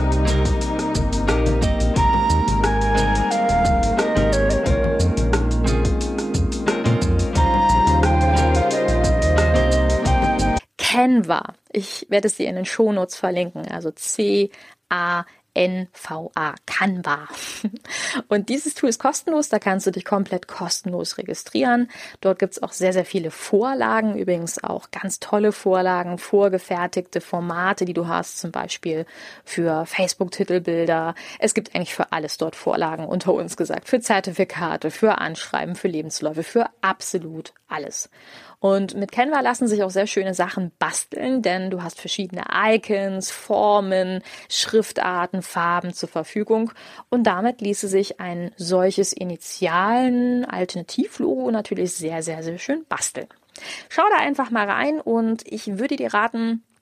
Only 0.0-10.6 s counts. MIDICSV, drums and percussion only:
0, 0, Header, 1, 2, 480
1, 0, Start_track
1, 0, Tempo, 674157
1, 1396, Time_signature, 4, 2, 24, 8
1, 7544, End_track
2, 0, Start_track
2, 0, Title_t, "Drums"
2, 85, Note_on_c, 9, 46, 27
2, 85, Note_on_c, 9, 82, 33
2, 156, Note_off_c, 9, 46, 0
2, 156, Note_off_c, 9, 82, 0
2, 197, Note_on_c, 9, 82, 75
2, 199, Note_on_c, 9, 63, 93
2, 268, Note_off_c, 9, 82, 0
2, 270, Note_off_c, 9, 63, 0
2, 322, Note_on_c, 9, 36, 106
2, 323, Note_on_c, 9, 46, 39
2, 323, Note_on_c, 9, 82, 34
2, 394, Note_off_c, 9, 36, 0
2, 394, Note_off_c, 9, 46, 0
2, 394, Note_off_c, 9, 82, 0
2, 436, Note_on_c, 9, 46, 51
2, 437, Note_on_c, 9, 82, 44
2, 508, Note_off_c, 9, 46, 0
2, 508, Note_off_c, 9, 82, 0
2, 562, Note_on_c, 9, 37, 30
2, 562, Note_on_c, 9, 46, 29
2, 563, Note_on_c, 9, 82, 30
2, 634, Note_off_c, 9, 37, 0
2, 634, Note_off_c, 9, 46, 0
2, 634, Note_off_c, 9, 82, 0
2, 676, Note_on_c, 9, 36, 67
2, 676, Note_on_c, 9, 82, 83
2, 678, Note_on_c, 9, 63, 74
2, 747, Note_off_c, 9, 36, 0
2, 747, Note_off_c, 9, 82, 0
2, 749, Note_off_c, 9, 63, 0
2, 802, Note_on_c, 9, 46, 43
2, 802, Note_on_c, 9, 82, 36
2, 873, Note_off_c, 9, 46, 0
2, 873, Note_off_c, 9, 82, 0
2, 915, Note_on_c, 9, 37, 99
2, 915, Note_on_c, 9, 46, 50
2, 915, Note_on_c, 9, 82, 46
2, 986, Note_off_c, 9, 37, 0
2, 986, Note_off_c, 9, 46, 0
2, 987, Note_off_c, 9, 82, 0
2, 1040, Note_on_c, 9, 63, 92
2, 1041, Note_on_c, 9, 64, 86
2, 1042, Note_on_c, 9, 46, 30
2, 1042, Note_on_c, 9, 82, 29
2, 1044, Note_on_c, 9, 60, 34
2, 1111, Note_off_c, 9, 63, 0
2, 1113, Note_off_c, 9, 46, 0
2, 1113, Note_off_c, 9, 64, 0
2, 1113, Note_off_c, 9, 82, 0
2, 1115, Note_off_c, 9, 60, 0
2, 1151, Note_on_c, 9, 60, 64
2, 1156, Note_on_c, 9, 36, 107
2, 1156, Note_on_c, 9, 82, 78
2, 1222, Note_off_c, 9, 60, 0
2, 1227, Note_off_c, 9, 36, 0
2, 1228, Note_off_c, 9, 82, 0
2, 1283, Note_on_c, 9, 46, 42
2, 1283, Note_on_c, 9, 82, 36
2, 1354, Note_off_c, 9, 46, 0
2, 1355, Note_off_c, 9, 82, 0
2, 1396, Note_on_c, 9, 36, 120
2, 1397, Note_on_c, 9, 46, 55
2, 1397, Note_on_c, 9, 63, 94
2, 1397, Note_on_c, 9, 82, 40
2, 1467, Note_off_c, 9, 36, 0
2, 1468, Note_off_c, 9, 46, 0
2, 1468, Note_off_c, 9, 63, 0
2, 1468, Note_off_c, 9, 82, 0
2, 1517, Note_on_c, 9, 60, 57
2, 1520, Note_on_c, 9, 64, 88
2, 1589, Note_off_c, 9, 60, 0
2, 1591, Note_off_c, 9, 64, 0
2, 1636, Note_on_c, 9, 82, 79
2, 1708, Note_off_c, 9, 82, 0
2, 1761, Note_on_c, 9, 63, 64
2, 1764, Note_on_c, 9, 46, 44
2, 1765, Note_on_c, 9, 82, 34
2, 1832, Note_off_c, 9, 63, 0
2, 1835, Note_off_c, 9, 46, 0
2, 1836, Note_off_c, 9, 82, 0
2, 1878, Note_on_c, 9, 37, 96
2, 1878, Note_on_c, 9, 46, 52
2, 1878, Note_on_c, 9, 82, 42
2, 1949, Note_off_c, 9, 37, 0
2, 1949, Note_off_c, 9, 46, 0
2, 1949, Note_off_c, 9, 82, 0
2, 2004, Note_on_c, 9, 46, 29
2, 2005, Note_on_c, 9, 82, 31
2, 2076, Note_off_c, 9, 46, 0
2, 2076, Note_off_c, 9, 82, 0
2, 2119, Note_on_c, 9, 82, 79
2, 2121, Note_on_c, 9, 63, 81
2, 2191, Note_off_c, 9, 82, 0
2, 2192, Note_off_c, 9, 63, 0
2, 2245, Note_on_c, 9, 46, 44
2, 2246, Note_on_c, 9, 82, 33
2, 2317, Note_off_c, 9, 46, 0
2, 2317, Note_off_c, 9, 82, 0
2, 2360, Note_on_c, 9, 46, 52
2, 2360, Note_on_c, 9, 82, 45
2, 2431, Note_off_c, 9, 46, 0
2, 2431, Note_off_c, 9, 82, 0
2, 2485, Note_on_c, 9, 46, 30
2, 2485, Note_on_c, 9, 82, 33
2, 2556, Note_off_c, 9, 46, 0
2, 2556, Note_off_c, 9, 82, 0
2, 2597, Note_on_c, 9, 36, 111
2, 2601, Note_on_c, 9, 63, 69
2, 2601, Note_on_c, 9, 82, 72
2, 2668, Note_off_c, 9, 36, 0
2, 2672, Note_off_c, 9, 63, 0
2, 2672, Note_off_c, 9, 82, 0
2, 2727, Note_on_c, 9, 46, 44
2, 2727, Note_on_c, 9, 82, 32
2, 2798, Note_off_c, 9, 46, 0
2, 2799, Note_off_c, 9, 82, 0
2, 2840, Note_on_c, 9, 37, 97
2, 2840, Note_on_c, 9, 46, 56
2, 2840, Note_on_c, 9, 82, 44
2, 2911, Note_off_c, 9, 37, 0
2, 2911, Note_off_c, 9, 46, 0
2, 2911, Note_off_c, 9, 82, 0
2, 2964, Note_on_c, 9, 60, 34
2, 2967, Note_on_c, 9, 46, 29
2, 2967, Note_on_c, 9, 63, 96
2, 2967, Note_on_c, 9, 64, 96
2, 3035, Note_off_c, 9, 60, 0
2, 3038, Note_off_c, 9, 46, 0
2, 3038, Note_off_c, 9, 63, 0
2, 3038, Note_off_c, 9, 64, 0
2, 3081, Note_on_c, 9, 82, 83
2, 3152, Note_off_c, 9, 82, 0
2, 3206, Note_on_c, 9, 46, 42
2, 3207, Note_on_c, 9, 82, 33
2, 3277, Note_off_c, 9, 46, 0
2, 3278, Note_off_c, 9, 82, 0
2, 3316, Note_on_c, 9, 63, 94
2, 3317, Note_on_c, 9, 36, 121
2, 3318, Note_on_c, 9, 46, 52
2, 3319, Note_on_c, 9, 82, 41
2, 3387, Note_off_c, 9, 63, 0
2, 3388, Note_off_c, 9, 36, 0
2, 3389, Note_off_c, 9, 46, 0
2, 3390, Note_off_c, 9, 82, 0
2, 3447, Note_on_c, 9, 64, 83
2, 3518, Note_off_c, 9, 64, 0
2, 3559, Note_on_c, 9, 82, 73
2, 3630, Note_off_c, 9, 82, 0
2, 3683, Note_on_c, 9, 46, 44
2, 3683, Note_on_c, 9, 82, 31
2, 3684, Note_on_c, 9, 63, 61
2, 3754, Note_off_c, 9, 46, 0
2, 3754, Note_off_c, 9, 82, 0
2, 3755, Note_off_c, 9, 63, 0
2, 3796, Note_on_c, 9, 37, 97
2, 3796, Note_on_c, 9, 46, 54
2, 3797, Note_on_c, 9, 82, 44
2, 3799, Note_on_c, 9, 60, 56
2, 3868, Note_off_c, 9, 37, 0
2, 3868, Note_off_c, 9, 46, 0
2, 3868, Note_off_c, 9, 82, 0
2, 3871, Note_off_c, 9, 60, 0
2, 3922, Note_on_c, 9, 46, 31
2, 3922, Note_on_c, 9, 82, 29
2, 3993, Note_off_c, 9, 46, 0
2, 3994, Note_off_c, 9, 82, 0
2, 4037, Note_on_c, 9, 82, 79
2, 4040, Note_on_c, 9, 63, 81
2, 4108, Note_off_c, 9, 82, 0
2, 4111, Note_off_c, 9, 63, 0
2, 4163, Note_on_c, 9, 36, 97
2, 4163, Note_on_c, 9, 46, 43
2, 4163, Note_on_c, 9, 82, 32
2, 4234, Note_off_c, 9, 36, 0
2, 4234, Note_off_c, 9, 46, 0
2, 4235, Note_off_c, 9, 82, 0
2, 4277, Note_on_c, 9, 46, 56
2, 4277, Note_on_c, 9, 82, 41
2, 4348, Note_off_c, 9, 46, 0
2, 4348, Note_off_c, 9, 82, 0
2, 4403, Note_on_c, 9, 37, 29
2, 4403, Note_on_c, 9, 46, 32
2, 4403, Note_on_c, 9, 82, 31
2, 4474, Note_off_c, 9, 37, 0
2, 4474, Note_off_c, 9, 46, 0
2, 4474, Note_off_c, 9, 82, 0
2, 4513, Note_on_c, 9, 63, 56
2, 4516, Note_on_c, 9, 36, 62
2, 4517, Note_on_c, 9, 82, 77
2, 4584, Note_off_c, 9, 63, 0
2, 4587, Note_off_c, 9, 36, 0
2, 4588, Note_off_c, 9, 82, 0
2, 4642, Note_on_c, 9, 46, 47
2, 4642, Note_on_c, 9, 82, 35
2, 4713, Note_off_c, 9, 46, 0
2, 4714, Note_off_c, 9, 82, 0
2, 4755, Note_on_c, 9, 37, 95
2, 4755, Note_on_c, 9, 46, 58
2, 4755, Note_on_c, 9, 82, 43
2, 4826, Note_off_c, 9, 37, 0
2, 4826, Note_off_c, 9, 46, 0
2, 4827, Note_off_c, 9, 82, 0
2, 4881, Note_on_c, 9, 46, 28
2, 4882, Note_on_c, 9, 63, 95
2, 4883, Note_on_c, 9, 60, 36
2, 4889, Note_on_c, 9, 64, 96
2, 4952, Note_off_c, 9, 46, 0
2, 4953, Note_off_c, 9, 63, 0
2, 4954, Note_off_c, 9, 60, 0
2, 4960, Note_off_c, 9, 64, 0
2, 4995, Note_on_c, 9, 36, 107
2, 4995, Note_on_c, 9, 60, 63
2, 4996, Note_on_c, 9, 82, 78
2, 5066, Note_off_c, 9, 60, 0
2, 5067, Note_off_c, 9, 36, 0
2, 5067, Note_off_c, 9, 82, 0
2, 5121, Note_on_c, 9, 46, 45
2, 5121, Note_on_c, 9, 82, 33
2, 5192, Note_off_c, 9, 46, 0
2, 5192, Note_off_c, 9, 82, 0
2, 5235, Note_on_c, 9, 36, 117
2, 5236, Note_on_c, 9, 46, 57
2, 5236, Note_on_c, 9, 82, 44
2, 5246, Note_on_c, 9, 63, 88
2, 5307, Note_off_c, 9, 36, 0
2, 5307, Note_off_c, 9, 46, 0
2, 5308, Note_off_c, 9, 82, 0
2, 5317, Note_off_c, 9, 63, 0
2, 5367, Note_on_c, 9, 60, 58
2, 5368, Note_on_c, 9, 64, 82
2, 5438, Note_off_c, 9, 60, 0
2, 5439, Note_off_c, 9, 64, 0
2, 5476, Note_on_c, 9, 82, 76
2, 5548, Note_off_c, 9, 82, 0
2, 5604, Note_on_c, 9, 46, 44
2, 5604, Note_on_c, 9, 82, 32
2, 5605, Note_on_c, 9, 63, 59
2, 5675, Note_off_c, 9, 46, 0
2, 5675, Note_off_c, 9, 82, 0
2, 5677, Note_off_c, 9, 63, 0
2, 5718, Note_on_c, 9, 37, 101
2, 5718, Note_on_c, 9, 46, 57
2, 5719, Note_on_c, 9, 82, 42
2, 5789, Note_off_c, 9, 37, 0
2, 5789, Note_off_c, 9, 46, 0
2, 5790, Note_off_c, 9, 82, 0
2, 5845, Note_on_c, 9, 46, 31
2, 5845, Note_on_c, 9, 82, 31
2, 5916, Note_off_c, 9, 46, 0
2, 5916, Note_off_c, 9, 82, 0
2, 5958, Note_on_c, 9, 82, 75
2, 5962, Note_on_c, 9, 63, 83
2, 6029, Note_off_c, 9, 82, 0
2, 6033, Note_off_c, 9, 63, 0
2, 6086, Note_on_c, 9, 46, 46
2, 6086, Note_on_c, 9, 82, 33
2, 6157, Note_off_c, 9, 46, 0
2, 6157, Note_off_c, 9, 82, 0
2, 6200, Note_on_c, 9, 46, 58
2, 6200, Note_on_c, 9, 82, 40
2, 6271, Note_off_c, 9, 46, 0
2, 6271, Note_off_c, 9, 82, 0
2, 6325, Note_on_c, 9, 46, 34
2, 6325, Note_on_c, 9, 82, 30
2, 6396, Note_off_c, 9, 46, 0
2, 6397, Note_off_c, 9, 82, 0
2, 6434, Note_on_c, 9, 63, 66
2, 6435, Note_on_c, 9, 36, 102
2, 6439, Note_on_c, 9, 82, 78
2, 6506, Note_off_c, 9, 36, 0
2, 6506, Note_off_c, 9, 63, 0
2, 6510, Note_off_c, 9, 82, 0
2, 6565, Note_on_c, 9, 46, 47
2, 6566, Note_on_c, 9, 82, 32
2, 6636, Note_off_c, 9, 46, 0
2, 6637, Note_off_c, 9, 82, 0
2, 6678, Note_on_c, 9, 37, 101
2, 6678, Note_on_c, 9, 46, 61
2, 6679, Note_on_c, 9, 82, 46
2, 6750, Note_off_c, 9, 37, 0
2, 6750, Note_off_c, 9, 46, 0
2, 6750, Note_off_c, 9, 82, 0
2, 6802, Note_on_c, 9, 60, 37
2, 6802, Note_on_c, 9, 64, 90
2, 6803, Note_on_c, 9, 63, 85
2, 6806, Note_on_c, 9, 46, 31
2, 6873, Note_off_c, 9, 60, 0
2, 6873, Note_off_c, 9, 64, 0
2, 6874, Note_off_c, 9, 63, 0
2, 6877, Note_off_c, 9, 46, 0
2, 6919, Note_on_c, 9, 82, 74
2, 6990, Note_off_c, 9, 82, 0
2, 7047, Note_on_c, 9, 46, 46
2, 7047, Note_on_c, 9, 82, 30
2, 7118, Note_off_c, 9, 46, 0
2, 7118, Note_off_c, 9, 82, 0
2, 7156, Note_on_c, 9, 36, 116
2, 7156, Note_on_c, 9, 63, 86
2, 7161, Note_on_c, 9, 46, 58
2, 7161, Note_on_c, 9, 82, 44
2, 7227, Note_off_c, 9, 36, 0
2, 7227, Note_off_c, 9, 63, 0
2, 7232, Note_off_c, 9, 46, 0
2, 7232, Note_off_c, 9, 82, 0
2, 7277, Note_on_c, 9, 60, 61
2, 7279, Note_on_c, 9, 64, 102
2, 7287, Note_on_c, 9, 82, 30
2, 7348, Note_off_c, 9, 60, 0
2, 7351, Note_off_c, 9, 64, 0
2, 7358, Note_off_c, 9, 82, 0
2, 7398, Note_on_c, 9, 82, 75
2, 7470, Note_off_c, 9, 82, 0
2, 7519, Note_on_c, 9, 63, 63
2, 7544, Note_off_c, 9, 63, 0
2, 7544, End_track
0, 0, End_of_file